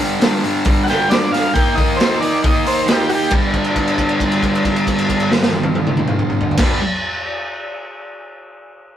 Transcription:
0.00 0.18 G2 medium
0.00 0.21 D3 medium
0.00 0.24 G3 medium
0.20 0.44 G2 medium
0.20 0.43 D3 medium
0.20 snare loud
0.20 open hi-hat medium
0.24 0.42 G3 medium
0.42 0.64 G2 medium
0.42 0.67 D3 medium
0.42 0.69 G3 medium
0.42 open hi-hat medium
0.65 1.08 G2 medium
0.65 0.90 D3 medium
0.65 kick loud
0.65 open hi-hat medium
0.69 0.87 G3 medium
0.84 1.13 G3 medium
0.84 0.87 F#5 medium
0.88 1.11 D3 medium
0.88 1.10 G5 medium
0.88 snare soft
0.88 open hi-hat medium
1.09 1.53 G2 medium
1.09 1.34 D3 loud
1.09 1.32 G3 loud
1.09 1.32 D5 medium
1.09 snare loud
1.09 open hi-hat medium
1.32 1.53 D3 soft
1.32 1.54 G3 medium
1.32 1.54 F5 medium
1.32 snare soft
1.32 open hi-hat medium
1.53 1.97 D#3 medium
1.53 1.77 A#3 medium
1.53 1.73 D#4 loud
1.53 1.76 G5 medium
1.53 kick medium
1.53 open hi-hat medium
1.75 1.99 A#3 medium
1.75 2.01 D#4 medium
1.75 1.97 D#5 medium
1.75 kick medium
1.75 open hi-hat medium
1.96 2.22 D#3 medium
1.96 2.21 A#3 medium
1.96 2.19 C5 medium
1.96 open hi-hat medium
2.01 2.19 D#4 medium
2.01 snare loud
2.20 2.42 D#3 medium
2.20 2.44 A#3 medium
2.20 2.46 D#4 medium
2.20 2.42 D5 medium
2.20 open hi-hat medium
2.43 2.85 D#3 medium
2.43 2.68 A#3 medium
2.43 2.65 D#4 medium
2.43 2.66 D#5 medium
2.43 kick loud
2.43 open hi-hat medium
2.66 2.87 A#3 medium
2.66 2.89 D#4 medium
2.66 2.88 C5 medium
2.66 open hi-hat medium
2.86 3.30 D#3 medium
2.86 3.12 A#3 loud
2.86 3.09 D#4 medium
2.86 snare loud
2.86 open hi-hat medium
2.92 3.11 G4 medium
3.09 3.30 D#4 medium
3.09 3.11 F#4 medium
3.09 open hi-hat medium
3.13 3.32 A#3 medium
3.13 3.34 G4 medium
3.31 6.58 G2 medium
3.31 6.60 D3 medium
3.31 kick medium
3.31 crash medium
3.35 6.63 G3 loud
3.54 kick medium
3.54 crash soft
3.64 crash soft
3.76 kick medium
3.76 crash soft
3.88 crash soft
3.98 kick medium
3.98 crash soft
4.09 crash soft
4.20 kick medium
4.20 crash soft
4.32 crash soft
4.43 kick medium
4.43 crash soft
4.55 crash soft
4.65 kick medium
4.65 crash soft
4.76 crash soft
4.87 kick medium
4.87 crash soft
4.98 crash soft
5.09 kick soft
5.09 crash soft
5.20 crash medium
5.32 snare medium
5.43 snare medium
5.53 high tom medium
5.63 high tom loud
5.75 high tom loud
5.87 mid tom medium
5.97 mid tom medium
6.08 mid tom loud
6.19 mid tom medium
6.30 mid tom medium
6.41 floor tom medium
6.51 floor tom medium
6.57 6.79 G2 medium
6.57 6.80 D3 medium
6.57 kick loud
6.57 snare medium
6.57 crash loud
6.63 6.82 G3 loud

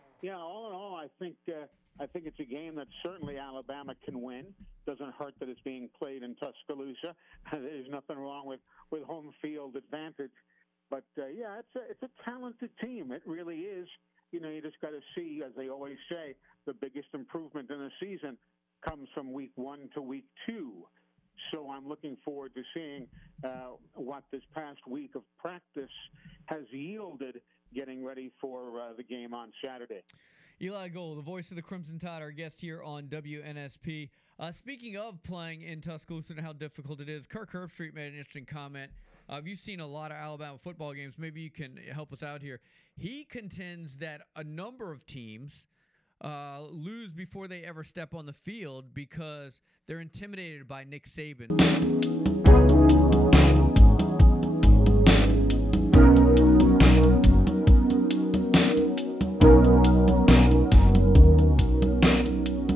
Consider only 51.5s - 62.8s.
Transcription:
51.59 snare loud
51.59 closed hi-hat medium
51.59 high conga soft
51.82 closed hi-hat soft
51.82 high conga soft
52.03 closed hi-hat loud
52.26 closed hi-hat medium
52.26 high conga medium
52.44 53.24 C#2 loud
52.44 54.57 E3 medium
52.44 54.58 B3 medium
52.44 54.58 C#4 medium
52.44 54.59 D#4 medium
52.44 54.59 G#4 medium
52.44 kick loud
52.44 closed hi-hat medium
52.44 high conga soft
52.69 closed hi-hat soft
52.69 high conga soft
52.89 closed hi-hat loud
53.12 closed hi-hat medium
53.12 high conga medium
53.33 53.66 C#2 loud
53.33 snare loud
53.33 closed hi-hat medium
53.33 high conga soft
53.56 closed hi-hat soft
53.56 high conga soft
53.76 53.93 G#1 loud
53.76 kick loud
53.76 closed hi-hat loud
53.99 closed hi-hat medium
53.99 high conga medium
54.20 kick loud
54.20 closed hi-hat medium
54.20 high conga soft
54.43 closed hi-hat soft
54.43 high conga soft
54.63 55.85 G#1 loud
54.63 kick medium
54.63 closed hi-hat medium
54.86 closed hi-hat medium
54.86 high conga medium
55.06 snare loud
55.06 closed hi-hat medium
55.06 high conga soft
55.30 closed hi-hat soft
55.30 high conga soft
55.50 closed hi-hat loud
55.73 closed hi-hat medium
55.73 high conga medium
55.92 56.72 B1 loud
55.92 58.05 F#3 medium
55.92 58.06 B3 medium
55.92 58.06 C#4 medium
55.92 58.07 D#4 medium
55.92 58.07 A#4 medium
55.92 kick loud
55.92 closed hi-hat medium
55.92 high conga soft
56.16 closed hi-hat soft
56.16 high conga soft
56.37 closed hi-hat medium
56.60 closed hi-hat medium
56.60 high conga medium
56.80 57.13 B1 loud
56.80 snare loud
56.80 closed hi-hat medium
56.80 high conga soft
57.03 closed hi-hat soft
57.03 high conga soft
57.24 57.41 F#1 medium
57.24 kick medium
57.24 closed hi-hat medium
57.47 closed hi-hat medium
57.47 high conga medium
57.67 kick loud
57.67 closed hi-hat medium
57.67 high conga soft
57.90 closed hi-hat soft
57.90 high conga soft
58.11 closed hi-hat loud
58.34 closed hi-hat medium
58.34 high conga medium
58.54 snare loud
58.54 closed hi-hat medium
58.54 high conga soft
58.77 closed hi-hat soft
58.77 high conga soft
58.98 closed hi-hat loud
59.21 closed hi-hat medium
59.21 high conga medium
59.40 60.20 B1 loud
59.40 61.53 F#3 medium
59.40 61.54 B3 medium
59.40 61.54 C#4 medium
59.40 61.54 D#4 medium
59.40 61.55 A#4 medium
59.40 kick loud
59.40 closed hi-hat medium
59.40 high conga soft
59.64 closed hi-hat soft
59.64 high conga soft
59.84 closed hi-hat medium
60.08 closed hi-hat medium
60.08 high conga medium
60.28 60.61 B1 loud
60.28 snare loud
60.28 closed hi-hat soft
60.28 high conga soft
60.51 closed hi-hat soft
60.51 high conga soft
60.72 61.17 F#1 medium
60.72 kick loud
60.72 snare soft
60.72 closed hi-hat medium
60.95 closed hi-hat medium
60.95 high conga medium
61.15 61.59 D#2 medium
61.15 kick loud
61.15 closed hi-hat soft
61.15 high conga soft
61.39 closed hi-hat soft
61.39 high conga soft
61.59 62.76 B1 loud
61.59 kick medium
61.59 closed hi-hat medium
61.82 closed hi-hat soft
61.82 high conga medium
62.02 snare loud
62.02 closed hi-hat medium
62.02 high conga soft
62.26 closed hi-hat soft
62.26 high conga soft
62.46 closed hi-hat medium
62.69 closed hi-hat medium
62.69 high conga medium

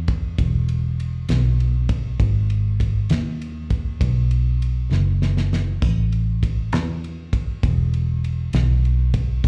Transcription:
0.00 0.35 E2 loud
0.08 kick medium
0.08 ride medium
0.38 1.25 E1 loud
0.38 kick loud
0.38 ride medium
0.69 ride soft
1.00 ride medium
1.29 2.16 B1 loud
1.29 snare loud
1.29 ride medium
1.60 ride soft
1.89 kick medium
1.89 ride medium
2.20 3.06 G#1 loud
2.20 kick loud
2.20 ride medium
2.50 ride soft
2.80 kick medium
2.80 ride medium
3.10 3.97 D#2 medium
3.10 snare loud
3.10 ride medium
3.42 ride soft
3.70 kick medium
3.70 ride medium
4.01 4.87 B1 loud
4.01 kick loud
4.01 ride medium
4.31 ride soft
4.62 ride soft
4.91 5.78 F#1 medium
4.91 snare medium
5.22 snare medium
5.37 snare medium
5.53 snare medium
5.82 6.73 A1 medium
5.82 kick loud
5.82 splash medium
6.12 ride soft
6.43 kick medium
6.43 ride medium
6.72 7.59 E2 medium
6.72 snare loud
6.72 ride medium
7.04 ride soft
7.33 kick medium
7.33 ride medium
7.63 8.50 E1 loud
7.63 kick loud
7.63 ride medium
7.94 ride soft
8.24 ride medium
8.53 9.40 B1 loud
8.53 snare loud
8.53 ride medium
8.85 ride soft
9.14 kick loud
9.14 ride medium
9.44 9.48 G#1 loud
9.44 kick loud
9.44 ride medium

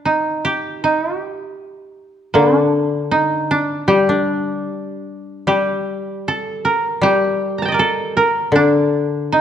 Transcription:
0.00 0.11 D4 soft
0.05 0.84 D#4 medium
0.45 0.83 G4 medium
0.84 1.20 D#4 medium
1.20 2.88 G4 medium
2.34 4.67 D3 soft
2.34 2.58 A#3 medium
2.58 3.17 D4 medium
3.11 3.57 D#4 medium
3.51 5.93 D4 medium
3.88 5.46 G3 soft
3.88 5.47 G4 medium
4.09 5.68 D4 soft
5.47 7.00 G3 soft
5.47 7.03 G4 medium
6.28 6.71 A4 medium
6.65 7.68 A#4 medium
7.01 9.31 G3 soft
7.01 9.07 G4 medium
7.58 7.80 A5 soft
7.58 7.85 A#5 soft
7.65 8.61 D#5 soft
7.65 9.00 G5 soft
7.72 8.16 A#4 soft
7.72 9.32 D5 soft
7.79 8.23 A4 medium
8.17 9.41 A#4 medium
8.52 9.41 D3 soft
8.52 9.38 D4 medium
9.32 9.41 D#4 medium

